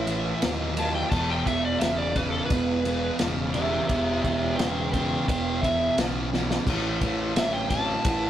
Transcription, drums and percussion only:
0.07 ride medium
0.42 snare loud
0.42 ride medium
0.77 ride medium
1.12 kick loud
1.12 crash medium
1.46 kick medium
1.46 ride medium
1.81 snare loud
1.81 ride loud
2.16 kick medium
2.16 ride medium
2.50 kick loud
2.50 ride medium
2.85 ride medium
3.19 snare loud
3.19 ride medium
3.54 ride medium
3.89 kick loud
3.89 ride medium
4.24 kick medium
4.24 ride medium
4.59 snare loud
4.59 ride medium
4.93 kick medium
4.93 ride medium
5.28 kick loud
5.28 ride medium
5.63 kick medium
5.63 ride medium
5.98 snare loud
5.98 ride medium
6.34 snare medium
6.51 snare medium
6.67 kick loud
6.67 crash loud
7.01 kick medium
7.01 ride medium
7.36 snare loud
7.36 ride loud
7.70 kick medium
7.70 ride medium
8.05 kick loud
8.05 ride loud

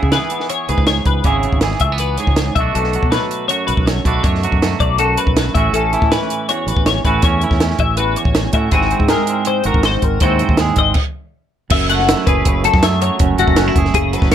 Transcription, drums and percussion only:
0.03 kick medium
0.12 snare loud
0.12 closed hi-hat medium
0.30 closed hi-hat medium
0.40 snare soft
0.49 closed hi-hat medium
0.69 closed hi-hat soft
0.78 kick medium
0.87 snare loud
0.87 closed hi-hat medium
1.05 kick medium
1.05 closed hi-hat medium
1.24 kick loud
1.24 closed hi-hat medium
1.43 closed hi-hat soft
1.52 kick medium
1.61 snare loud
1.61 closed hi-hat medium
1.71 snare soft
1.80 kick medium
1.80 closed hi-hat medium
1.98 closed hi-hat medium
2.17 closed hi-hat medium
2.27 kick medium
2.36 snare loud
2.36 closed hi-hat medium
2.56 kick medium
2.56 closed hi-hat medium
2.75 closed hi-hat medium
2.84 snare soft
2.93 closed hi-hat medium
3.03 kick medium
3.12 snare loud
3.12 closed hi-hat medium
3.31 closed hi-hat medium
3.49 closed hi-hat medium
3.68 closed hi-hat medium
3.77 kick medium
3.87 snare loud
3.87 closed hi-hat medium
4.05 kick medium
4.05 closed hi-hat medium
4.24 kick loud
4.24 closed hi-hat medium
4.35 snare soft
4.43 closed hi-hat soft
4.52 kick medium
4.62 snare loud
4.62 closed hi-hat medium
4.80 kick medium
4.80 closed hi-hat medium
4.98 closed hi-hat medium
5.17 closed hi-hat medium
5.27 kick medium
5.37 snare loud
5.37 closed hi-hat medium
5.55 kick loud
5.55 closed hi-hat medium
5.74 closed hi-hat medium
5.93 closed hi-hat soft
6.02 kick medium
6.12 snare loud
6.12 closed hi-hat medium
6.30 closed hi-hat medium
6.49 closed hi-hat medium
6.68 closed hi-hat medium
6.77 kick medium
6.86 snare loud
6.86 closed hi-hat medium
7.05 kick medium
7.05 closed hi-hat medium
7.22 kick loud
7.22 closed hi-hat medium
7.41 closed hi-hat soft
7.51 kick medium
7.51 snare soft
7.60 snare loud
7.60 closed hi-hat medium
7.70 snare soft
7.79 kick medium
7.79 closed hi-hat soft
7.97 closed hi-hat medium
8.16 closed hi-hat medium
8.25 kick medium
8.35 snare loud
8.35 closed hi-hat medium
8.53 kick medium
8.53 closed hi-hat medium
8.71 kick loud
8.71 closed hi-hat medium
8.82 snare soft
8.91 closed hi-hat soft
9.00 kick medium
9.08 snare loud
9.08 closed hi-hat medium
9.27 closed hi-hat medium
9.45 closed hi-hat medium
9.64 closed hi-hat medium
9.74 kick medium
9.83 snare loud
9.83 closed hi-hat medium
10.02 kick medium
10.02 closed hi-hat medium
10.20 kick loud
10.20 closed hi-hat medium
10.39 closed hi-hat soft
10.49 kick medium
10.57 snare loud
10.57 closed hi-hat medium
10.76 kick medium
10.76 closed hi-hat medium
10.94 kick loud
10.94 crash medium
11.70 kick loud
11.70 crash loud
11.90 closed hi-hat medium
11.99 snare soft
12.09 snare loud
12.09 closed hi-hat loud
12.27 kick medium
12.27 closed hi-hat medium
12.45 kick medium
12.45 closed hi-hat loud
12.64 closed hi-hat medium
12.73 kick loud
12.73 snare soft
12.83 snare loud
12.83 closed hi-hat loud
13.02 closed hi-hat medium
13.19 kick loud
13.19 closed hi-hat medium
13.38 closed hi-hat medium
13.48 kick medium
13.56 snare loud
13.56 closed hi-hat loud
13.76 kick medium
13.76 closed hi-hat medium
13.85 snare soft
13.94 kick medium
13.94 closed hi-hat loud
14.13 closed hi-hat medium
14.22 kick loud
14.22 snare soft
14.31 closed hi-hat loud

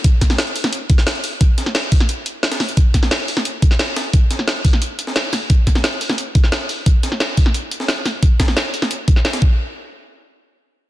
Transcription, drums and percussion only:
0.04 kick loud
0.04 closed hi-hat loud
0.04 closed hi-hat medium
0.21 kick medium
0.21 snare soft
0.21 closed hi-hat medium
0.30 snare soft
0.38 snare loud
0.38 closed hi-hat loud
0.38 closed hi-hat medium
0.47 closed hi-hat soft
0.56 closed hi-hat medium
0.56 open hi-hat medium
0.64 snare medium
0.64 snare soft
0.64 closed hi-hat soft
0.73 closed hi-hat medium
0.73 closed hi-hat loud
0.90 kick loud
0.90 closed hi-hat medium
0.98 snare soft
1.07 snare loud
1.07 closed hi-hat medium
1.15 closed hi-hat soft
1.24 closed hi-hat medium
1.24 open hi-hat medium
1.41 kick loud
1.41 closed hi-hat medium
1.58 snare soft
1.58 closed hi-hat medium
1.66 snare soft
1.75 snare loud
1.75 closed hi-hat medium
1.83 closed hi-hat soft
1.92 kick loud
1.92 closed hi-hat medium
1.92 open hi-hat medium
2.00 snare soft
2.00 closed hi-hat soft
2.09 closed hi-hat medium
2.26 closed hi-hat medium
2.43 snare loud
2.43 closed hi-hat medium
2.52 snare loud
2.52 closed hi-hat soft
2.52 closed hi-hat medium
2.60 snare soft
2.60 open hi-hat medium
2.69 closed hi-hat medium
2.77 kick loud
2.77 closed hi-hat medium
2.94 kick medium
2.94 snare soft
2.94 closed hi-hat medium
3.03 snare soft
3.11 snare loud
3.11 closed hi-hat medium
3.20 closed hi-hat soft
3.28 closed hi-hat medium
3.28 open hi-hat medium
3.37 snare medium
3.37 snare soft
3.45 closed hi-hat medium
3.62 kick loud
3.62 closed hi-hat medium
3.71 snare soft
3.79 snare loud
3.79 closed hi-hat medium
3.88 closed hi-hat soft
3.96 snare loud
3.96 closed hi-hat medium
3.96 open hi-hat medium
4.13 kick loud
4.13 closed hi-hat medium
4.31 snare soft
4.31 closed hi-hat medium
4.39 snare soft
4.48 snare loud
4.48 closed hi-hat medium
4.56 closed hi-hat soft
4.65 kick loud
4.65 closed hi-hat medium
4.65 open hi-hat medium
4.73 snare soft
4.73 closed hi-hat soft
4.82 closed hi-hat medium
4.99 closed hi-hat medium
5.07 snare soft
5.16 snare loud
5.16 closed hi-hat medium
5.24 closed hi-hat soft
5.33 snare soft
5.33 closed hi-hat medium
5.33 open hi-hat medium
5.50 kick loud
5.50 closed hi-hat medium
5.67 kick medium
5.67 snare soft
5.67 closed hi-hat medium
5.75 snare soft
5.84 snare loud
5.84 closed hi-hat medium
5.92 closed hi-hat soft
6.01 closed hi-hat medium
6.01 open hi-hat medium
6.09 snare medium
6.09 snare soft
6.09 closed hi-hat soft
6.18 closed hi-hat medium
6.35 kick loud
6.35 closed hi-hat medium
6.44 snare soft
6.52 snare loud
6.52 closed hi-hat medium
6.61 closed hi-hat soft
6.69 closed hi-hat medium
6.69 open hi-hat medium
6.86 kick loud
6.86 closed hi-hat loud
6.86 closed hi-hat medium
7.03 snare soft
7.03 closed hi-hat medium
7.12 snare soft
7.20 snare loud
7.20 closed hi-hat loud
7.20 closed hi-hat medium
7.29 closed hi-hat soft
7.37 kick loud
7.37 closed hi-hat medium
7.37 open hi-hat medium
7.46 snare soft
7.46 closed hi-hat soft
7.54 closed hi-hat loud
7.54 closed hi-hat medium
7.71 closed hi-hat medium
7.80 snare soft
7.88 snare loud
7.88 closed hi-hat medium
7.97 closed hi-hat soft
8.06 snare soft
8.06 closed hi-hat medium
8.06 open hi-hat medium
8.23 kick loud
8.23 closed hi-hat medium
8.40 kick medium
8.40 snare loud
8.40 snare soft
8.40 closed hi-hat medium
8.48 snare soft
8.57 snare loud
8.57 closed hi-hat loud
8.57 closed hi-hat medium
8.65 closed hi-hat soft
8.74 closed hi-hat medium
8.74 open hi-hat medium
8.82 snare medium
8.82 snare soft
8.82 closed hi-hat soft
8.91 closed hi-hat loud
8.91 closed hi-hat medium
9.08 kick loud
9.08 closed hi-hat medium
9.16 snare soft
9.25 snare loud
9.25 closed hi-hat loud
9.25 closed hi-hat medium
9.33 snare loud
9.33 closed hi-hat soft
9.33 closed hi-hat medium
9.42 kick loud

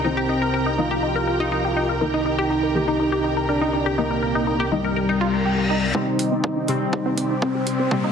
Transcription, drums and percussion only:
5.95 kick loud
6.19 open hi-hat loud
6.44 kick loud
6.68 open hi-hat loud
6.93 kick loud
7.18 open hi-hat loud
7.42 kick loud
7.67 open hi-hat loud
7.91 kick loud

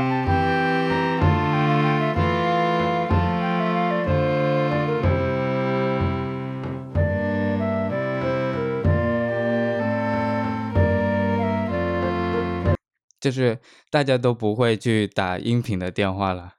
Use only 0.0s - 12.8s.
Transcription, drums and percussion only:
0.27 frame drum medium
0.90 frame drum soft
1.22 frame drum medium
2.16 frame drum medium
2.80 frame drum soft
3.11 frame drum medium
4.07 frame drum soft
4.72 frame drum soft
5.03 frame drum medium
6.00 frame drum soft
6.64 frame drum soft
6.95 frame drum medium
8.22 frame drum soft
8.53 frame drum soft
8.85 frame drum medium
10.13 frame drum soft
10.44 frame drum soft
10.75 frame drum medium
12.03 frame drum soft
12.33 frame drum soft
12.65 frame drum medium

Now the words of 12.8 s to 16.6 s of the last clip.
就是大家都不会去打音频的电话了。